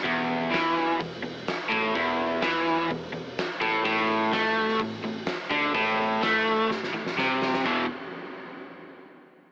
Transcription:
<<
  \new Staff \with { instrumentName = "Overdriven electric guitar" } { \clef bass \time 4/4 \key a \major \tempo 4 = 126 e,4 e4 e,8 e,8 r8 a,8 | e,4 e4 e,8 e,8 r8 a,8 | a,4 a4 a,8 a,8 r8 d8 | a,4 a4 a,8 a,8 c4 |
<e, b, e>8 r2. r8 | }
  \new Staff \with { instrumentName = "Picked electric bass" } { \clef bass \time 4/4 \key a \major e,,4 e,4 e,,8 e,,8 r8 a,,8 | e,,4 e,4 e,,8 e,,8 r8 a,,8 | a,,4 a,4 a,,8 a,,8 r8 d,8 | a,,4 a,4 a,,8 a,,8 c,4 |
e,,8 r2. r8 | }
  \new DrumStaff \with { instrumentName = "Drums" } \drummode { \time 4/4 <hho bd>4 <hho sn>4 <hho bd>4 <hho sn>8 bd8 | <hho bd>4 <hho sn>4 <hho bd>4 <hho sn>8 bd8 | <hho bd>4 <hho sn>8. sn16 <hho bd>4 <hho sn>8 bd8 | <hho bd>4 <hho sn>4 sn16 sn8 sn16 sn8 sn16 sn16 |
<cymc bd>4 r4 r4 r4 | }
>>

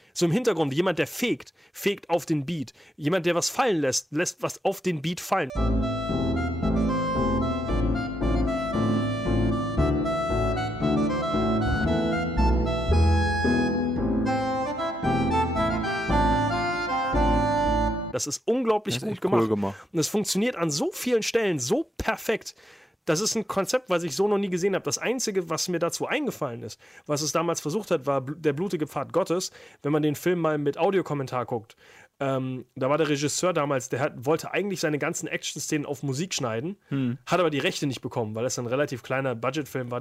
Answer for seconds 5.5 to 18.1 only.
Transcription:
<<
  \new Staff \with { instrumentName = "Bandoneon" } { \time 4/4 \key a \minor \tempo 4 = 114 e''8 e''4 f''8 e''16 d''16 c''4 e''8 | d''8 f''8 d''16 f''16 e''8 d''4. d''8 | e''8 e''4 fis''8 e''16 d''16 c''16 e''8. fis''8 | e''8 f''8 a''8 e''8 gis''4. r8 |
r8 <c' c''>8. <d' d''>16 <e' e''>8 <g' g''>8 <a' a''>8 <e' e''>16 <f' f''>16 <g' g''>8 | <d' d''>8. <f' f''>8. <c' c''>8 <d' d''>4. r8 | }
  \new Staff \with { instrumentName = "Grand piano" } { \clef bass \time 4/4 \key a \minor <a,, a, e a c' g'>8 r8 <e,, e, e a c' g'>8 r8 <a,, a, e a c' g'>8 r8 <e,, e, e a c' g'>8 r8 | <a,, a, d a c' f'>8 r8 <a,, a, d a c' f'>8 r8 <a,, a, d a c' f'>8 r8 <a,, a, d a c' f'>8 r8 | <d, d e a d' fis'>8 r8 <a,, a, e a d' fis'>8 r8 <d, d e a d' fis'>8 r8 <a,, a, e a d' fis'>8 r32 cis,32 d,32 dis,32 | <e, e a b a'>8 r8 <b,, b, e a b a'>8 r8 <e, e gis b gis'>8 r8 <b,, b, e gis b gis'>8 r8 |
<a,, a, e a c' g'>8 r4. <e,, e, e a c' g'>8 r8 <a,, a,>8 r8 | <a,, a, d a c' f'>8 r4. <a,, a, d a c' f'>8 r8 <a,, a,>8 r8 | }
  \new Staff \with { instrumentName = "Upright bass" } { \clef bass \time 4/4 \key a \minor a,,16. r8 r32 e,,16. r8 r32 a,,16. r8 r32 e,,16. r8 r32 | a,,16. r8 r32 a,,16. r8 r32 a,,16. r8 r32 a,,16. r8 r32 | d,16. r8 r32 a,,16. r8 r32 d,16. r8 r32 a,,16. r16 cis,32 d,32 dis,32 | e,16. r8 r32 b,,16. r8 r32 e,16. r4. r32 |
a,,16. r4. r32 e,,16. r8 r32 a,,16. r8 r32 | a,,16. r4. r32 a,,16. r8 r32 a,,16. r8 r32 | }
>>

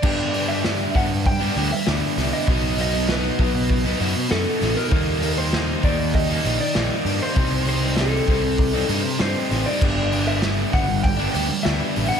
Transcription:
<<
  \new Staff \with { instrumentName = "Clean electric guitar" } { \time 4/4 \key g \major \tempo 4 = 98 d''8. e''8. fis''8 g''8. e''4 ees''16~ | ees''8 dis''8 b'4. r8 a'8. bes'16~ | bes'8. c''8. d''8 ees''8. d''4 c''16~ | c''8 c''8 a'4. r8 c''8. d''16~ |
d''8. e''8. fis''8 g''8. r16 e''8. fis''16 | }
  \new Staff \with { instrumentName = "Distorted electric guitar" } { \time 4/4 \key g \major <g, d g b d'>8. <g b d'>16 <g, d g b d'>8 <d g b d'>8. <g b d'>16 <d g b d'>8 <g, d g b d'>8. <g b d'>16 | <b, fis b dis'>8. <fis b dis'>16 <b, fis b dis'>8 <b, fis b dis'>8. <fis b dis'>16 <b, fis b dis'>8 <b, fis b dis'>8. <fis b dis'>16 | <ees g bes ees'>8. <g bes ees'>16 <ees g bes ees'>8 <ees g bes ees'>8. <g bes ees'>16 <ees g bes ees'>8 <ees g bes ees'>8. <g bes ees'>16 | <c g c' ees'>8. <g c' ees'>16 <c g c' ees'>8 <c g c' ees'>8. <g c' ees'>16 <c g c' ees'>8 <c g c' ees'>8. <g c' ees'>16 |
<g, d g b d'>8. <g b d'>16 <g, d g b d'>8 <d g b d'>8. <g b d'>16 <d g b d'>8 <g, d g b d'>8. <g b d'>16 | }
  \new Staff \with { instrumentName = "Overdriven electric guitar" } { \time 4/4 \key g \major <g, d g b d'>8 <d g b d'>8 <g, d g b d'>8 <d g b d'>8. <g b d'>16 <d g b d'>8 <g, d g b d'>8 <d g b d'>16 <g b d'>16 | <b, fis b dis'>8 <b, fis b dis'>8 <b, fis b dis'>8 <b, fis b dis'>8. <fis b dis'>16 <b, fis b dis'>8 <b, fis b dis'>8 <b, fis b dis'>16 <fis b dis'>16 | <ees g bes ees'>8 <ees g bes ees'>8 <ees g bes ees'>8 <ees g bes ees'>8. <g bes ees'>16 <ees g bes ees'>8 <ees g bes ees'>8 <ees g bes ees'>16 <g bes ees'>16 | <c g c' ees'>8 <c g c' ees'>8 <c g c' ees'>8 <c g c' ees'>8. <g c' ees'>16 <c g c' ees'>8 <c g c' ees'>8 <c g c' ees'>16 <g c' ees'>16 |
<g, d g b d'>8 <d g b d'>8 <g, d g b d'>8 <d g b d'>8. <g b d'>16 <d g b d'>8 <g, d g b d'>8 <d g b d'>16 <g b d'>16 | }
  \new Staff \with { instrumentName = "Picked electric bass" } { \clef bass \time 4/4 \key g \major g,4. g,4 d,16 r16 d,16 r16 c,16 r16 | b,,4. b,,4 fis,16 r16 fis,16 r16 a,,16 r16 | ees,4. ees,4 bes,,16 r16 bes,,16 r16 g,16 r16 | c,4. c,4 g,16 r16 g,16 r16 a,,16 r16 |
g,,4. g,,4 d,16 r16 d,16 r16 a,,16 r16 | }
  \new DrumStaff \with { instrumentName = "Drums" } \drummode { \time 4/4 <cymc bd>8 hho8 <hho sn>8 <hho bd>8 <hho bd>8 hho8 <hho sn>8 <hho sn>8 | <hho bd>8 hho8 <hho sn>8 <hho bd>8 <hho bd>8 hho8 <hho sn>8 <hho sn>8 | <hho bd>8 hho8 <hho sn>8 <hho bd>8 <hho bd>8 hho8 <hho sn>8 hho8 | <hho bd>8 hho8 <hho sn>8 <hho bd>8 <hho bd>8 hho8 <hho sn>8 <hho sn>8 |
<cymc bd>8 hho8 <hho sn>8 <hho bd>8 <hho bd>8 hho8 <hho sn>8 hho8 | }
>>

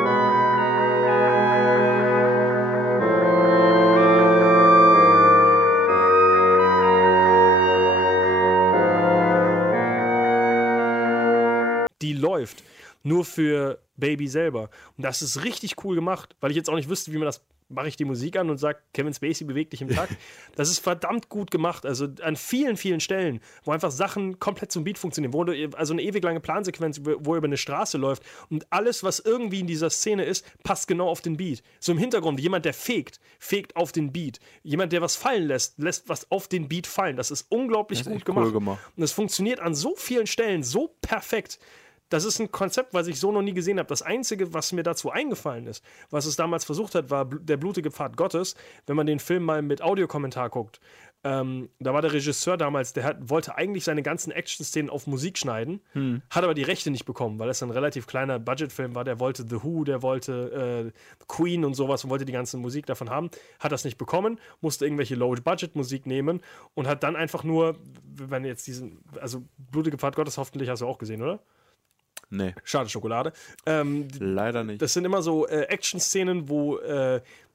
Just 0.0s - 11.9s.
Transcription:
<<
  \new Staff \with { instrumentName = "Clarinet" } { \time 3/4 \key ees \minor \tempo 4 = 62 ces'''8 bes''8 aes''4. r8 | c'''4 d'''2 | ees'''8. ces'''16 bes''2 | f''8. r16 ges''4 f''4 | }
  \new Staff \with { instrumentName = "Flute" } { \time 3/4 \key ees \minor ces''2. | c''2 bes'4~ | bes'2~ bes'8 r8 | ces''4 bes'2 | }
  \new Staff \with { instrumentName = "Oboe" } { \time 3/4 \key ees \minor ces'16 ees'16 ces'16 ees'16 ces'16 ees'16 ces'16 ees'16 ces'16 ees'16 ces'16 ees'16 | c'16 ees'16 c'16 ees'16 c'16 ees'16 c'16 ees'16 bes16 d'16 f'16 d'16 | bes16 ees'16 bes16 ees'16 bes16 ees'16 bes16 ees'16 bes16 ees'16 bes16 ees'16 | ces'16 f'16 ces'16 f'16 bes16 ees'16 bes16 ees'16 bes16 d'16 bes16 d'16 | }
  \new Staff \with { instrumentName = "French horn" } { \clef bass \time 3/4 \key ees \minor aes2. | f2~ f8 r8 | ges2. | f4 bes2 | }
  \new Staff \with { instrumentName = "Bassoon" } { \clef bass \time 3/4 \key ees \minor ces2. | a,2 aes,8 r8 | ges,2. | aes,4 bes,2 | }
>>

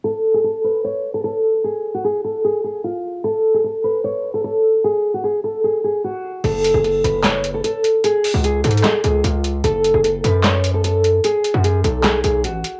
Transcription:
<<
  \new Staff \with { instrumentName = "Nylon-string guitar" } { \time 4/4 \key fis \minor \tempo 4 = 150 a'8. gis'16 a'8 b'8 cis''8. a'16 a'8 r8 | gis'8. fis'16 gis'8 a'8 gis'8 gis'8 eis'4 | a'8. gis'16 a'8 b'8 cis''8. a'16 a'8 r8 | gis'8. fis'16 gis'8 a'8 gis'8 gis'8 fis'4 |
a'8. gis'16 a'8 b'8 cis''8. a'16 a'8 r8 | gis'8. fis'16 gis'8 a'8 gis'8 gis'8 eis'4 | a'8. gis'16 a'8 b'8 cis''8. a'16 a'8 r8 | gis'8. fis'16 gis'8 a'8 gis'8 gis'8 fis'4 | }
  \new Staff \with { instrumentName = "808-style bass" } { \clef bass \time 4/4 \key fis \minor r1 | r1 | r1 | r1 |
fis,,8. fis,,8. fis,,4. r4 | r8. cis,8. gis,8 r8 cis,8 cis,4 | fis,,8. fis,,8. fis,2~ fis,8 | r8. fis,8. b,,4 b,,8 a,,8 r8 | }
  \new DrumStaff \with { instrumentName = "Drums" } \drummode { \time 4/4 r4 r4 r4 r4 | r4 r4 r4 r4 | r4 r4 r4 r4 | r4 r4 r4 r4 |
<cymc hh>8 hh8 hh8 hh8 <hc hh sn>8 hh8 hh8 hh8 | hh8 hho8 \tuplet 3/2 { hh16 r16 r16 hh16 hh16 hh16 } <hc hh sn>8 hh8 hh8 hh8 | hh8 hh8 hh8 hh8 <hc hh sn>8 hh8 hh8 hh8 | hh8 hh8 hh8 hh8 <hc hh sn>8 hh8 hh8 hh8 | }
>>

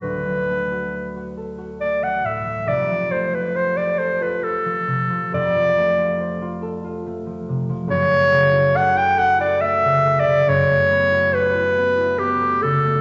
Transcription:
<<
  \new Staff \with { instrumentName = "Clarinet" } { \time 3/4 \key b \minor \tempo 4 = 69 b'4. r8 d''16 fis''16 e''8 | d''8 c''16 b'16 c''16 d''16 c''16 b'16 a'4 | d''4. r4. | cis''4 fis''16 g''16 fis''16 d''16 \tuplet 3/2 { e''4 d''8 } |
cis''4 b'4 g'8 a'8 | }
  \new Staff \with { instrumentName = "Harp" } { \time 3/4 \key b \minor <d, fis a fis' a' d''>16 fis16 a16 fis'16 b'16 fis'16 a'16 fis'16 a16 fis16 a,16 fis16 | <f,, f,>16 f16 a16 g'16 c''16 f'16 a'16 f'16 g'16 f16 c16 f16 | <f,, f,>16 f16 a16 f'16 c''16 f'16 a'16 f'16 a16 f16 c16 f16 | <fis,, fis,>16 a16 cis16 e'16 a'16 e'16 a'16 e'16 a16 cis16 a16 cis16 |
<fis,, fis,>16 a16 b16 e'16 g'16 e'16 b16 e'16 b16 a16 cis16 a16 | }
>>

